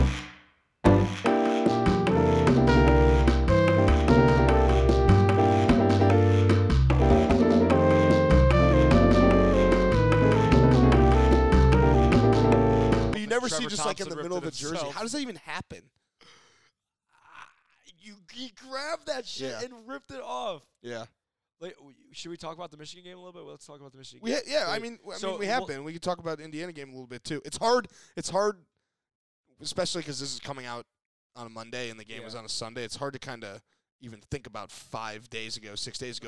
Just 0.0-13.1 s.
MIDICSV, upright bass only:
0, 0, Header, 1, 2, 480
1, 0, Start_track
1, 0, Tempo, 402414
1, 1504, Time_signature, 4, 2, 24, 8
1, 15671, End_track
2, 0, Start_track
2, 0, Title_t, "Upright bass"
2, 0, Program_c, 0, 32
2, 1019, Note_on_c, 0, 31, 99
2, 1200, Note_off_c, 0, 31, 0
2, 2221, Note_on_c, 0, 40, 90
2, 2896, Note_off_c, 0, 40, 0
2, 2943, Note_on_c, 0, 36, 87
2, 4075, Note_off_c, 0, 36, 0
2, 4150, Note_on_c, 0, 43, 92
2, 4596, Note_off_c, 0, 43, 0
2, 4622, Note_on_c, 0, 38, 69
2, 4849, Note_off_c, 0, 38, 0
2, 4863, Note_on_c, 0, 36, 84
2, 5995, Note_off_c, 0, 36, 0
2, 6056, Note_on_c, 0, 43, 92
2, 6736, Note_off_c, 0, 43, 0
2, 6786, Note_on_c, 0, 43, 86
2, 7917, Note_off_c, 0, 43, 0
2, 7986, Note_on_c, 0, 36, 97
2, 8435, Note_off_c, 0, 36, 0
2, 8462, Note_on_c, 0, 40, 62
2, 8689, Note_off_c, 0, 40, 0
2, 8702, Note_on_c, 0, 41, 89
2, 9834, Note_off_c, 0, 41, 0
2, 9898, Note_on_c, 0, 36, 89
2, 10576, Note_off_c, 0, 36, 0
2, 10626, Note_on_c, 0, 30, 84
2, 11755, Note_off_c, 0, 30, 0
2, 11822, Note_on_c, 0, 33, 95
2, 12496, Note_off_c, 0, 33, 0
2, 12531, Note_on_c, 0, 36, 82
2, 13666, Note_off_c, 0, 36, 0
2, 13740, Note_on_c, 0, 36, 92
2, 14414, Note_off_c, 0, 36, 0
2, 14465, Note_on_c, 0, 33, 88
2, 15591, Note_off_c, 0, 33, 0
2, 15671, End_track
0, 0, End_of_file